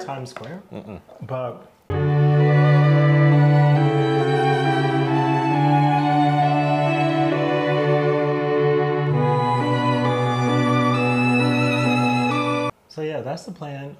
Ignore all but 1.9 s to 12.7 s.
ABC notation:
X:1
M:4/4
L:1/8
Q:1/4=67
K:Dlyd
V:1 name="Violin"
d3 f =g3 a | g f e2 d3 z | b2 d'2 e'3 d' |]
V:2 name="Violin"
A B B2 A2 =G F- | F4 B A A2 | G B G B G B G B |]
V:3 name="Viola"
F2 E D E F E2 | D2 D E F2 F2 | B, D B, D B, D B, D |]
V:4 name="Cello" clef=bass
D,4 C,4 | D,8 | B,,8 |]